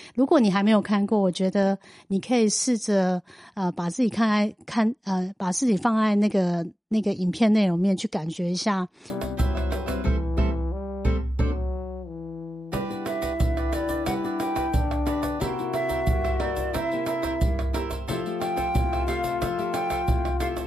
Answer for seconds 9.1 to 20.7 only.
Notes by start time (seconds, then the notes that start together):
Already playing: C3 G3 B3 E4
9.21 pandeiro, tamborim, shaker, surdo
9.37 G2 F#3 B3 E4 G4 B4 C5 E5, pandeiro, shaker, surdo
9.55 B4 C5 E5, pandeiro, tamborim, shaker
9.70 G4 B4 C5 E5, pandeiro, tamborim, shaker
9.86 G3 C4 E4 B4 C5 E5, pandeiro, tamborim, shaker, surdo
10.04 E3 G3 A3 C4 A4 C5 E5, surdo
10.37 G3 A3 C4 A4 C5 E5, surdo
10.72 G3
11.05 G3 A3 C4 A4 C5 E5, surdo
11.39 F#3 A3 C4 D4 A4 C5 D5, surdo
12.07 E3
12.72 G3 D4 E4 F#4 G4 B4 D5, pandeiro, shaker, surdo
12.89 D4 F#4 B4, pandeiro, shaker
13.05 F#4 G4 B4 D5 E5, pandeiro, tamborim, shaker
13.22 F#4 G4 B4 D5, pandeiro, shaker, surdo
13.39 D3 D4 F#4 B4, pandeiro, shaker, surdo
13.57 G4 B4 D5, pandeiro, tamborim, shaker
13.72 F#4 G4 B4 D5, pandeiro, tamborim, shaker, surdo
13.89 D4 F#4 G4 B4 D5, pandeiro, shaker, surdo
14.06 G3 F#4 G4 B4 D5 F#5, pandeiro, tamborim, shaker, surdo
14.24 D4 F#4 G4 B4 D5, pandeiro, shaker
14.39 F#4 G4 B4 D5 G5, pandeiro, tamborim, shaker
14.55 D4 F#4 G4 B4 D5, pandeiro, tamborim, shaker, surdo
14.73 D3 D4, pandeiro, shaker, surdo
14.91 pandeiro, tamborim, shaker
15.06 D4 F#4 G4 B4 D5, pandeiro, tamborim, shaker
15.22 G4 B4 D5, pandeiro, tamborim, shaker, surdo
15.40 C3 A#3 E4 F#4 G4 A#4 C5 E5, pandeiro, shaker, surdo
15.59 A#3 E4, pandeiro, shaker
15.73 E4 A#4 C5 E5, pandeiro, tamborim, shaker
15.88 E4 A#4 C5 E5, pandeiro, shaker, surdo
16.07 G2 A#3 E4 G4, pandeiro, shaker, surdo
16.24 A#4 C5 E5, pandeiro, tamborim, shaker
16.39 A#3 E4 A#4 C5 D5 E5, pandeiro, tamborim
16.55 A#4 C5 E5, pandeiro, shaker, surdo
16.73 C3 E4 A#4 C5 E5, pandeiro, tamborim, shaker, surdo
16.90 A#3 E4 G4 A#4 C5 E5, pandeiro, shaker
17.06 E4 A#4 C5 E5, pandeiro, tamborim, shaker
17.22 E4 A#4 C5 E5, pandeiro, tamborim, shaker, surdo
17.41 G2 A#3 E4 G4, pandeiro, shaker, surdo
17.59 pandeiro, tamborim, shaker
17.73 A#3 E4 G4 A#4 C5 E5, pandeiro, tamborim, shaker
17.90 A#4 C5 E5, pandeiro, tamborim, shaker, surdo
18.08 F3 A3 E4 F4 G4 A4 C5 E5, pandeiro, shaker, surdo
18.26 A3 G4, pandeiro, shaker
18.40 F4 A4 C5 E5 G5, pandeiro, tamborim, shaker
18.56 F4 A4 C5 E5, pandeiro, shaker, surdo
18.74 C3 A3 E4 G4, pandeiro, shaker, surdo
18.92 A4 C5 E5, pandeiro, tamborim, shaker
19.06 A3 F4 G4 A4 C5 E5 F5, pandeiro, tamborim, shaker
19.24 A4 C5 E5, pandeiro, shaker, surdo
19.41 F3 F4 A4 C5 E5, pandeiro, tamborim, shaker, surdo
19.58 A3 G4 A4 C5 E5, pandeiro, shaker
19.73 F4 A4 C5 E5 G5, pandeiro, tamborim, shaker
19.90 F4 A4 C5 E5, pandeiro, tamborim, shaker, surdo
20.08 C3 A3 E4 G4, pandeiro, shaker, surdo
20.25 pandeiro, tamborim, shaker
20.40 A3 E4 F4 G4 A4 C5 E5 F5, pandeiro, tamborim, shaker
20.57 A4 C5 E5, pandeiro, tamborim, shaker, surdo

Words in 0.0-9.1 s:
如果你还没有看过，我觉得你可以试着呃，把自己看在看呃，把自己放在那个那个影片内容面去感觉一下